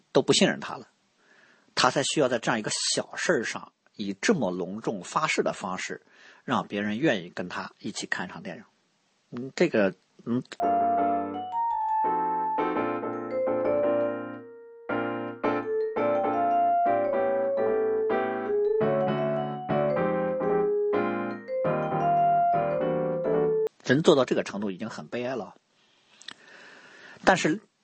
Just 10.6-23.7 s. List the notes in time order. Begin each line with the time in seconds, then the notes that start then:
10.62 G2 A#3 D4 F4 A4 F5
10.80 G2 A#3 D4 F4 A4
10.97 G2 A#3 D4 F4 A4
11.34 F#5
11.52 A#5
11.71 A5
11.81 G#5
11.89 A5
12.04 F3 C4 D#4 F#4 A4
12.58 F3 C4 D#4 F#4 A4
12.75 A#2 C4 D4 F4 A4
13.02 A#2 C4 D4 F4 A4
13.13 A#4
13.31 C5
13.47 A#2 C4 D4 F4 A4
13.64 A#2 C4 D4 F4 A4 D5
13.83 A#2 C4 D4 F4 A#4
14.01 A#4
14.89 A#2 C4 D4 F4 A#4
15.44 A#2 C4 D4 F4 A4
15.63 A4
15.81 A#4
15.96 A#2 C4 D4 F4 A4 D5
16.15 G5
16.23 A#2 C4 D4 F4 A4
16.33 F5
16.51 F5
16.85 A#2 C4 D4 F4 G4 D5
17.05 C#5
17.13 A2 B3 C#4 E4 G4
17.57 A2 B3 C#4 E4 G4 A4
17.66 A2 B3 C#4 E4 G4
18.10 A2 B3 C#4 E4 G4
18.46 G#4
18.65 A4
18.81 D3 A3 C#4 E4 F#4 C#5
19.01 F#5
19.07 D3 A3 C#4 E4 F#4
19.18 E5
19.37 F#5
19.69 D3 A3 C#4 E4 F#4 D5
19.90 C5
19.96 F2 G#3 C4 D#4 G4
20.40 F2 G#3 C4 D#4 G4 G#4
20.49 F2 G#3 C4 D#4 G4
20.93 A#2 G#3 C4 D4 F4
21.31 A#4
21.48 C5
21.64 D#2 G3 A#3 C4 F4 D#5
21.83 G5
21.91 D#2 G3 A#3 C4 F4
22.00 F5
22.17 F5
22.52 D#2 G3 A#3 C4 F4 D5
22.71 C5
22.80 E2 G3 A#3 D4 F#4
23.24 E2 G3 A#3 D4 E4 A4
23.33 E2 G3 A#3 D4 F#4